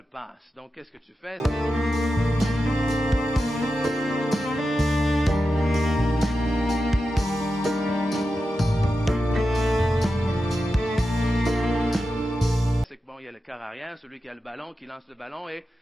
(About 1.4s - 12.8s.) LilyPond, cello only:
\new Staff \with { instrumentName = "Cello" } { \time 4/4 \key bes \major \tempo 4 = 63 a16 bes8. bes16 c'8. bes16 c'8. c'16 d'8. | g16 bes8. bes4 g4. r8 | bes16 a8. g16 f8 a16 bes4. r8 | }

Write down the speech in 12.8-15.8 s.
C'est que bon, il y a le quart arrière, celui qui a le ballon, qui lance le ballon, et